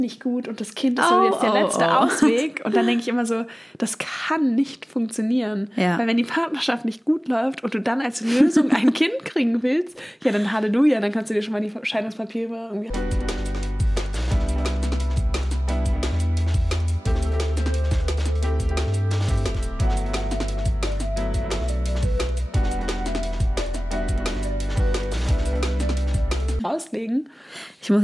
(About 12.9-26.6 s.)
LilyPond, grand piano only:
\new Staff \with { instrumentName = "Grand piano" } { \time 4/4 \key g \major \tempo 4 = 175 <g b d' fis'>8. <g b d' fis'>2.~ <g b d' fis'>16 | <g b d' e'>8. <g b d' e'>2.~ <g b d' e'>16 | <g b d' e'>8. <g b d' e'>2.~ <g b d' e'>16 | <a c' e' g'>8. <a c' e' g'>2.~ <a c' e' g'>16 |
<a c' e' g'>8. <a c' e' g'>4.~ <a c' e' g'>16 <a c' e' g'>4. | <fis a b e'>8. <fis a b e'>2.~ <fis a b e'>16 | <fis a b e'>8. <fis a b e'>2.~ <fis a b e'>16 | <g b d' fis'>8. <g b d' fis'>2.~ <g b d' fis'>16 |
<g b d' fis'>8. <g b d' fis'>4.~ <g b d' fis'>16 <g b d' fis'>4. | <g b d' e'>8. <g b d' e'>2.~ <g b d' e'>16 | }